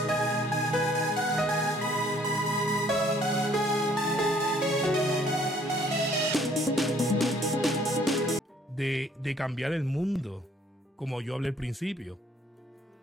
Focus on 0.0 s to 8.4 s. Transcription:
0.00 2.86 B2 medium
0.00 2.86 D#3 medium
0.00 6.30 G#3 medium
0.00 2.86 D#4 medium
0.00 6.30 G#4 medium
0.09 0.65 D#5 medium
0.09 0.40 G#5 medium
0.52 0.68 G#5 medium
0.73 1.29 B4 medium
0.73 0.89 G#5 medium
0.95 1.11 G#5 medium
1.16 1.40 F#5 loud
1.38 2.80 D#5 medium
1.49 1.73 G#5 loud
1.81 2.13 B5 medium
2.24 2.40 B5 medium
2.46 2.62 B5 medium
2.68 2.83 B5 medium
2.89 6.31 C#3 medium
2.89 6.31 E3 medium
2.89 6.31 E4 medium
2.89 3.45 C#5 medium
2.89 3.13 E5 medium
3.21 3.45 F#5 loud
3.54 4.10 G#4 medium
3.54 3.86 G#5 loud
3.97 4.13 A5 medium
4.19 4.75 G#4 medium
4.19 4.34 A5 medium
4.40 4.56 A5 medium
4.62 4.85 C#5 loud
4.83 6.26 F#4 medium
4.94 5.18 D#5 medium
5.26 5.58 F#5 loud
5.48 reverse cymbal medium
5.70 5.85 F#5 medium
5.91 6.07 E5 medium
6.13 6.29 D#5 medium
6.34 8.05 B2 medium
6.34 8.05 D#3 medium
6.34 8.39 G#3 medium
6.34 6.37 C#4 loud
6.34 8.05 D#4 medium
6.34 8.39 G#4 medium
6.34 6.58 B4 medium
6.34 6.58 D#5 loud
6.34 snare soft
6.34 closed hi-hat medium
6.34 riser medium
6.45 6.51 B3 medium
6.45 closed hi-hat medium
6.56 6.60 D#4 medium
6.56 open hi-hat loud
6.67 6.71 C#4 loud
6.67 6.90 B4 medium
6.67 6.91 D#5 loud
6.67 closed hi-hat medium
6.78 6.82 C#4 medium
6.78 snare medium
6.78 closed hi-hat medium
6.88 6.94 C#4 medium
6.88 closed hi-hat medium
6.99 7.02 B3 medium
6.99 7.31 B4 medium
6.99 7.31 G#5 medium
6.99 open hi-hat medium
7.10 7.16 G#3 medium
7.10 closed hi-hat medium
7.21 7.25 B3 medium
7.21 snare medium
7.21 closed hi-hat medium
7.31 7.36 G#3 medium
7.31 closed hi-hat medium
7.42 7.46 D#4 medium
7.42 7.58 B4 medium
7.42 7.58 G#5 medium
7.42 open hi-hat loud
7.53 7.57 C#4 loud
7.53 closed hi-hat medium
7.64 7.68 C#4 medium
7.64 7.80 B4 medium
7.64 7.80 G#5 medium
7.64 snare medium
7.64 closed hi-hat medium
7.75 7.81 D#4 medium
7.75 closed hi-hat medium
7.85 7.88 G#4 medium
7.85 8.01 B4 medium
7.85 8.01 G#5 medium
7.85 open hi-hat medium
7.96 7.99 D#4 medium
7.96 closed hi-hat medium
8.07 8.39 B2 medium
8.07 8.39 E3 medium
8.07 8.09 C#4 loud
8.07 8.39 E4 medium
8.07 8.31 G#4 medium
8.07 8.31 B4 medium
8.07 snare medium
8.07 closed hi-hat medium
8.18 8.24 B3 medium
8.18 closed hi-hat medium
8.28 8.32 E4 medium
8.28 open hi-hat loud

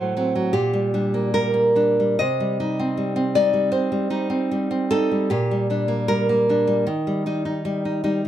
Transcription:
0.00 0.50 A2 soft
0.00 0.15 F#3 soft
0.00 0.54 A3 soft
0.00 0.52 C5 medium
0.17 0.34 F#3 soft
0.17 0.51 C4 soft
0.35 0.54 F#3 soft
0.53 2.15 A#2 soft
0.53 1.29 G4 medium
0.73 0.93 G3 soft
0.94 1.33 G3 soft
0.94 1.75 D4 soft
1.14 1.52 A#3 soft
1.34 1.74 G3 soft
1.34 2.16 A#4 medium
1.54 2.19 A#3 soft
1.76 1.99 G3 soft
1.76 2.15 D4 soft
2.00 2.20 G3 soft
2.19 3.69 C3 medium
2.19 3.31 D#5 medium
2.40 2.59 G3 soft
2.60 2.96 G3 soft
2.60 3.36 D#4 soft
2.79 3.15 C4 soft
2.97 3.35 G3 soft
3.16 3.71 C4 soft
3.35 3.52 G3 soft
3.35 4.09 D#4 soft
3.35 3.71 D5 medium
3.53 3.91 G3 soft
3.72 4.29 C4 soft
3.72 4.85 C5 medium
3.92 4.09 G3 soft
4.10 4.50 G3 soft
4.10 4.91 D#4 soft
4.30 4.70 C4 soft
4.51 4.91 G3 soft
4.71 5.30 C4 soft
4.91 5.10 G3 soft
4.91 5.27 D#4 medium
4.91 5.29 A4 medium
5.11 5.31 G3 soft
5.30 6.83 A#2 medium
5.30 6.05 G4 medium
5.51 5.69 G3 soft
5.70 6.08 G3 soft
5.70 6.49 D4 soft
5.88 6.28 A#3 soft
6.08 6.48 G3 medium
6.08 7.21 A#4 medium
6.29 6.87 A#3 soft
6.49 6.66 G3 soft
6.49 6.84 D4 soft
6.67 6.87 G3 soft
6.87 8.28 D#3 medium
7.07 7.25 G3 soft
7.26 7.64 G3 soft
7.26 7.44 D#4 soft
7.45 7.84 D#4 soft
7.65 8.02 G3 medium
7.85 8.03 D#4 soft
8.04 8.24 G3 soft
8.04 8.28 D#4 medium

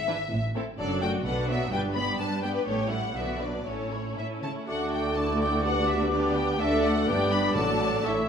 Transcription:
0.00 0.21 G#1 medium
0.00 0.21 G#2 medium
0.00 0.42 E5 medium
0.08 0.15 E3 soft
0.08 0.15 D4 soft
0.08 0.16 E4 soft
0.08 0.16 B4 soft
0.31 0.68 A1 medium
0.31 0.69 A2 medium
0.55 0.63 A3 soft
0.55 0.63 C4 medium
0.55 0.63 E4 soft
0.55 0.64 A4 soft
0.78 1.17 F#1 medium
0.78 1.19 F#2 medium
0.78 1.00 F#3 soft
0.78 1.00 D4 soft
0.78 1.01 A4 soft
0.78 1.00 D5 medium
1.01 1.25 A3 soft
1.01 1.25 F#4 soft
1.01 1.25 D5 soft
1.01 1.10 G5 medium
1.24 1.64 B1 medium
1.24 1.66 B2 medium
1.24 1.47 D3 soft
1.24 1.47 D4 soft
1.24 1.47 B4 soft
1.24 1.48 F#5 medium
1.49 1.72 F#3 soft
1.49 1.72 B3 soft
1.49 1.72 F#4 soft
1.49 1.72 D5 soft
1.49 1.72 E5 medium
1.72 2.11 G1 soft
1.72 2.13 G2 medium
1.72 1.94 G3 soft
1.72 1.94 D4 soft
1.72 1.94 B4 soft
1.72 1.80 G5 medium
1.95 2.19 B3 soft
1.95 2.20 G4 soft
1.95 2.19 D5 soft
1.95 2.18 B5 medium
2.19 2.61 G2 medium
2.19 2.43 G3 soft
2.19 2.43 D4 soft
2.19 2.43 B4 soft
2.19 2.42 A5 medium
2.43 2.66 B3 soft
2.43 2.67 G4 soft
2.43 2.67 D5 soft
2.43 2.54 G5 medium
2.55 2.66 B4 soft
2.66 3.07 A1 soft
2.66 3.09 A2 soft
2.66 2.89 A3 soft
2.66 2.89 C#4 soft
2.66 2.90 G4 soft
2.66 2.90 A4 soft
2.66 2.90 C#5 medium
2.90 3.15 G3 soft
2.90 3.15 A3 soft
2.90 3.15 E4 soft
2.90 3.15 G4 soft
2.90 3.16 F#5 medium
3.15 3.58 B1 soft
3.15 3.60 B2 soft
3.15 3.39 D3 soft
3.15 3.39 B3 soft
3.15 3.40 F#4 soft
3.15 3.40 D5 soft
3.15 3.41 E5 soft
3.40 3.66 F#3 soft
3.40 3.66 D4 soft
3.40 3.66 B4 soft
3.40 3.67 D5 soft
3.65 4.09 A1 soft
3.65 4.11 A2 soft
3.65 3.90 C#4 soft
3.65 3.90 E4 soft
3.65 3.90 A4 soft
3.65 4.18 C#5 soft
3.92 4.17 A3 soft
3.92 4.17 C#4 soft
3.92 4.18 E4 soft
3.92 4.17 C#5 soft
4.17 4.25 A2 soft
4.17 4.43 C#4 soft
4.17 4.43 E4 soft
4.17 4.43 A4 soft
4.17 4.26 E5 soft
4.43 4.51 C#3 soft
4.43 4.67 A3 soft
4.43 4.68 C#4 soft
4.43 4.68 E4 soft
4.43 4.68 C#5 soft
4.43 4.51 A5 soft
4.67 6.56 D2 soft
4.67 5.60 A3 soft
4.67 6.08 A3 soft
4.67 5.65 A3 soft
4.67 6.56 D4 soft
4.67 5.13 D4 soft
4.67 5.66 F#4 soft
4.67 5.13 F#4 soft
4.67 5.13 A4 soft
4.67 6.56 D5 soft
4.67 4.92 F#5 medium
4.67 6.56 D6 soft
4.92 5.16 G5 medium
5.16 5.65 E4 soft
5.16 6.11 F#4 soft
5.16 6.11 D5 soft
5.16 5.40 A5 medium
5.40 5.64 G5 soft
5.64 6.59 B3 soft
5.64 6.60 B3 soft
5.64 6.11 D4 soft
5.64 6.60 G4 soft
5.64 5.87 F#5 medium
5.87 6.12 E5 medium
6.11 6.59 B3 soft
6.11 6.59 D4 soft
6.11 6.59 G4 soft
6.11 6.59 B4 soft
6.11 6.35 D5 medium
6.35 6.59 G5 medium
6.59 7.04 D2 medium
6.59 7.04 D2 soft
6.59 7.09 A3 soft
6.59 7.04 A3 soft
6.59 7.05 A3 soft
6.59 7.04 D4 soft
6.59 7.05 D4 medium
6.59 7.04 A4 medium
6.59 7.09 A4 medium
6.59 8.06 D5 medium
6.59 7.04 D5 medium
6.59 6.84 E5 medium
6.59 8.06 D6 medium
6.84 7.08 F#5 medium
7.07 7.56 G1 soft
7.07 7.56 G2 medium
7.07 7.57 G3 soft
7.07 7.56 B3 soft
7.07 7.56 B3 medium
7.07 7.55 D4 soft
7.07 7.55 D4 medium
7.07 7.55 G4 soft
7.07 7.57 B4 medium
7.07 7.54 D5 medium
7.07 7.31 G5 medium
7.31 7.55 B5 medium
7.55 8.04 A1 soft
7.55 8.01 A2 medium
7.55 8.03 A2 soft
7.55 8.05 F#3 soft
7.55 8.03 A3 soft
7.55 8.04 D4 soft
7.55 8.04 F#4 soft
7.55 8.29 A4 soft
7.55 8.04 D5 soft
7.55 8.03 A5 medium
8.04 8.29 A1 soft
8.04 8.29 A2 soft
8.04 8.29 A3 soft
8.04 8.13 A3 soft
8.04 8.29 A3 soft
8.04 8.29 C#4 soft
8.04 8.29 E4 soft
8.04 8.13 A4 soft
8.04 8.29 C#5 soft
8.04 8.29 E5 medium
8.04 8.29 E6 soft

